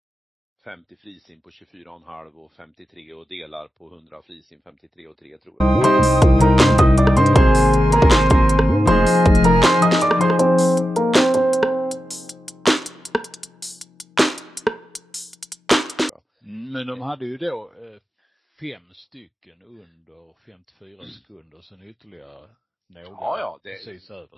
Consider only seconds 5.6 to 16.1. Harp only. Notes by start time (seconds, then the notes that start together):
Already playing: C3 G3 D#4
5.81 C3 G3
5.86 D#4
6.38 C3 G3
6.43 D#4
6.76 C3 G3
6.81 D#4
7.15 C3 G3
7.20 D#4
7.33 A#3 C4
7.37 G#4
7.90 A#3 C4
7.95 G#4
7.99 A#3 C4
8.04 A#4
8.29 A#3 C4
8.34 A#4
8.85 F3 D#4
8.90 G#4
9.43 F3 D#4
9.48 G#4
9.80 F3 D#4
9.85 A#4
10.18 F3 D#4
10.23 G#4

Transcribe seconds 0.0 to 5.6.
50 frisim på 24,5 och 53 och delar på 100 frisim 53 och 3 tror